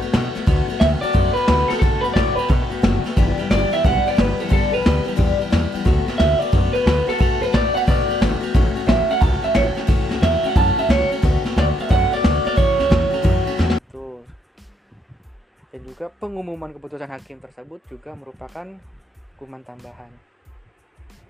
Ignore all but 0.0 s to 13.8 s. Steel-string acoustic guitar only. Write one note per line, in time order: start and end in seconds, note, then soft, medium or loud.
0.01 0.13 A3 soft
0.01 0.14 B3 medium
0.01 0.13 F#4 medium
0.13 0.35 D3 medium
0.13 0.35 A3 medium
0.13 0.35 B3 medium
0.13 0.34 F#4 medium
0.35 0.46 A3 medium
0.35 0.47 B3 medium
0.35 0.47 F#4 medium
0.47 0.68 D3 medium
0.47 0.69 A3 medium
0.47 0.69 B3 loud
0.47 0.67 F#4 loud
0.68 0.80 A3 medium
0.68 0.81 B3 medium
0.68 0.80 F#4 medium
0.80 1.02 D3 medium
0.80 1.02 A3 medium
0.80 1.03 B3 medium
0.80 1.01 F#4 medium
1.02 1.13 A3 soft
1.02 1.13 B3 medium
1.02 1.14 F#4 medium
1.13 1.35 D3 medium
1.13 1.36 A3 medium
1.13 1.35 B3 medium
1.13 1.33 F#4 medium
1.35 1.47 A3 soft
1.35 1.48 B3 medium
1.35 1.47 F#4 medium
1.48 1.69 D3 medium
1.48 1.70 A3 medium
1.48 1.70 B3 medium
1.48 1.69 F#4 medium
1.70 1.82 A3 soft
1.70 1.82 B3 medium
1.70 1.82 F#4 medium
1.82 2.03 D3 medium
1.82 2.04 A3 medium
1.82 2.04 B3 medium
1.82 2.03 F#4 medium
2.04 2.15 A3 soft
2.04 2.16 B3 medium
2.04 2.16 F#4 medium
2.16 2.37 D3 medium
2.16 2.38 A3 medium
2.16 2.37 B3 medium
2.16 2.36 F#4 medium
2.37 2.48 A3 soft
2.37 2.49 B3 medium
2.37 2.49 F#4 medium
2.48 2.70 D3 medium
2.48 2.71 A3 medium
2.48 2.70 B3 medium
2.48 2.69 F#4 medium
2.70 2.82 A3 soft
2.70 2.83 B3 medium
2.70 2.82 F#4 medium
2.82 3.04 D3 medium
2.82 3.05 A3 medium
2.82 3.04 B3 medium
2.82 3.03 F#4 medium
3.04 3.17 A3 soft
3.04 3.17 B3 medium
3.04 3.16 F#4 medium
3.16 3.38 G2 medium
3.16 3.38 D3 medium
3.16 3.39 E3 medium
3.16 3.39 G3 medium
3.16 3.38 B3 loud
3.16 3.36 G4 loud
3.37 3.49 E3 soft
3.37 3.50 G3 medium
3.37 3.50 B3 medium
3.37 3.50 G4 medium
3.50 3.72 E3 medium
3.50 3.72 G3 medium
3.50 3.71 B3 medium
3.50 3.70 G4 medium
3.71 3.84 E3 soft
3.71 3.84 G3 medium
3.71 3.84 B3 medium
3.71 3.84 G4 medium
3.84 4.06 G2 medium
3.84 4.06 D3 medium
3.84 4.06 E3 medium
3.84 4.06 G3 medium
3.84 4.06 B3 medium
3.84 4.04 G4 loud
4.06 4.15 E3 soft
4.06 4.16 G3 soft
4.06 4.17 B3 medium
4.06 4.18 G4 medium
4.16 4.39 E3 medium
4.16 4.39 G3 medium
4.16 4.38 B3 medium
4.16 4.37 G4 medium
4.38 4.49 E3 soft
4.38 4.49 G3 soft
4.38 4.49 B3 medium
4.38 4.49 G4 medium
4.49 4.72 G2 medium
4.49 4.72 D3 medium
4.49 4.72 E3 medium
4.49 4.71 G3 medium
4.49 4.70 B3 medium
4.49 4.70 G4 medium
4.71 4.81 E3 soft
4.71 4.83 G3 soft
4.71 4.84 B3 medium
4.71 4.84 G4 medium
4.82 5.05 E3 medium
4.82 5.05 G3 medium
4.82 5.04 B3 medium
4.82 5.03 G4 medium
5.04 5.16 E3 medium
5.04 5.16 G3 medium
5.04 5.17 B3 medium
5.04 5.16 G4 medium
5.15 5.39 G2 medium
5.15 5.39 D3 medium
5.15 5.39 E3 loud
5.15 5.39 G3 medium
5.15 5.38 B3 loud
5.15 5.37 G4 loud
5.38 5.49 E3 medium
5.38 5.50 G3 medium
5.38 5.51 B3 medium
5.38 5.51 G4 medium
5.50 5.73 E3 medium
5.50 5.73 G3 medium
5.50 5.73 B3 medium
5.50 5.71 G4 medium
5.72 5.84 E3 medium
5.72 5.85 G3 medium
5.72 5.84 B3 medium
5.72 5.85 G4 medium
5.84 6.07 D3 medium
5.84 6.07 A3 medium
5.84 6.06 B3 medium
5.84 6.05 F#4 loud
6.06 6.18 A3 medium
6.06 6.18 B3 medium
6.06 6.19 F#4 medium
6.17 6.40 D3 medium
6.17 6.41 A3 medium
6.17 6.40 B3 medium
6.17 6.38 F#4 medium
6.39 6.51 A3 medium
6.39 6.52 B3 medium
6.39 6.52 F#4 medium
6.52 6.74 D3 medium
6.52 6.74 A3 medium
6.52 6.74 B3 medium
6.52 6.73 F#4 medium
6.74 6.86 A3 soft
6.74 6.87 B3 medium
6.74 6.86 F#4 medium
6.86 7.08 D3 medium
6.86 7.08 A3 medium
6.86 7.07 B3 medium
6.86 7.05 F#4 medium
7.07 7.18 A3 soft
7.07 7.18 B3 soft
7.07 7.19 F#4 medium
7.18 7.41 D3 medium
7.18 7.41 A3 medium
7.18 7.41 B3 medium
7.18 7.39 F#4 medium
7.40 7.51 A3 medium
7.40 7.53 B3 medium
7.40 7.53 F#4 medium
7.52 7.75 D3 medium
7.52 7.75 A3 medium
7.52 7.74 B3 medium
7.52 7.73 F#4 medium
7.74 7.86 A3 medium
7.74 7.87 B3 medium
7.74 7.87 F#4 medium
7.86 8.08 D3 medium
7.86 8.09 A3 medium
7.86 8.07 B3 medium
7.86 8.06 F#4 medium
8.07 8.20 A3 soft
8.07 8.21 B3 medium
8.07 8.20 F#4 medium
8.20 8.42 D3 medium
8.20 8.42 A3 medium
8.20 8.41 B3 medium
8.20 8.39 F#4 medium
8.41 8.54 A3 medium
8.41 8.54 B3 medium
8.41 8.54 F#4 medium
8.54 8.76 A2 medium
8.54 8.76 E3 medium
8.54 8.76 A3 medium
8.54 8.75 C#4 loud
8.54 8.74 F#4 loud
8.75 8.86 A3 soft
8.75 8.87 C#4 medium
8.75 8.88 F#4 medium
8.86 9.09 E3 medium
8.86 9.09 A3 medium
8.86 9.09 C#4 medium
8.86 9.07 F#4 medium
9.08 9.20 A3 soft
9.08 9.21 C#4 medium
9.08 9.21 F#4 medium
9.20 9.43 A2 medium
9.20 9.43 E3 medium
9.20 9.43 A3 medium
9.20 9.42 C#4 medium
9.20 9.41 F#4 medium
9.42 9.54 A3 soft
9.42 9.55 C#4 medium
9.42 9.54 F#4 medium
9.54 9.76 E3 medium
9.54 9.77 A3 medium
9.54 9.75 C#4 medium
9.54 9.74 F#4 medium
9.75 9.87 A3 medium
9.75 9.87 C#4 medium
9.75 9.88 F#4 medium
9.87 10.09 A2 medium
9.87 10.10 E3 medium
9.87 10.10 A3 medium
9.87 10.10 C#4 loud
9.87 10.08 F#4 medium
10.09 10.21 A3 medium
10.09 10.23 C#4 medium
10.09 10.22 F#4 medium
10.21 10.43 E3 medium
10.21 10.44 A3 medium
10.21 10.44 C#4 medium
10.21 10.42 F#4 medium
10.43 10.55 A3 soft
10.43 10.56 C#4 medium
10.43 10.56 F#4 medium
10.55 10.77 A2 medium
10.55 10.78 E3 medium
10.55 10.78 A3 medium
10.55 10.77 C#4 medium
10.55 10.75 F#4 medium
10.77 10.89 A3 soft
10.77 10.90 C#4 medium
10.77 10.89 F#4 medium
10.89 11.11 E3 medium
10.89 11.11 A3 medium
10.89 11.10 C#4 medium
10.89 11.09 F#4 medium
11.10 11.22 A3 soft
11.10 11.23 C#4 medium
11.10 11.23 F#4 medium
11.22 11.44 D3 medium
11.22 11.45 A3 medium
11.22 11.45 B3 loud
11.22 11.43 F#4 loud
11.44 11.56 A3 medium
11.44 11.57 B3 medium
11.44 11.56 F#4 medium
11.56 11.78 D3 medium
11.56 11.78 A3 medium
11.56 11.78 B3 medium
11.56 11.77 F#4 medium
11.78 11.88 A3 soft
11.78 11.89 B3 medium
11.78 11.90 F#4 medium
11.89 12.11 D3 medium
11.89 12.11 A3 medium
11.89 12.11 B3 medium
11.89 12.10 F#4 loud
12.11 12.23 A3 soft
12.11 12.24 B3 soft
12.11 12.23 F#4 medium
12.24 12.45 D3 medium
12.24 12.46 A3 medium
12.24 12.44 B3 medium
12.24 12.43 F#4 medium
12.44 12.56 A3 soft
12.44 12.57 B3 medium
12.44 12.57 F#4 medium
12.56 12.78 A2 medium
12.56 12.79 E3 medium
12.56 12.79 A3 medium
12.56 12.78 C#4 medium
12.56 12.76 F#4 medium
12.77 12.89 A3 soft
12.77 12.90 C#4 medium
12.77 12.90 F#4 medium
12.89 13.12 E3 medium
12.89 13.12 A3 medium
12.89 13.11 C#4 medium
12.89 13.09 F#4 medium
13.11 13.22 A3 medium
13.11 13.23 C#4 medium
13.11 13.23 F#4 medium
13.22 13.45 A2 medium
13.22 13.45 E3 medium
13.22 13.46 A3 loud
13.22 13.46 C#4 medium
13.22 13.44 F#4 loud
13.45 13.58 A3 soft
13.45 13.59 C#4 medium
13.45 13.58 F#4 medium
13.57 13.78 E3 medium
13.57 13.78 A3 medium
13.57 13.78 C#4 medium
13.57 13.78 F#4 medium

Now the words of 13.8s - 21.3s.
itu. Dan juga pengumuman keputusan hakim tersebut juga merupakan hukuman tambahan.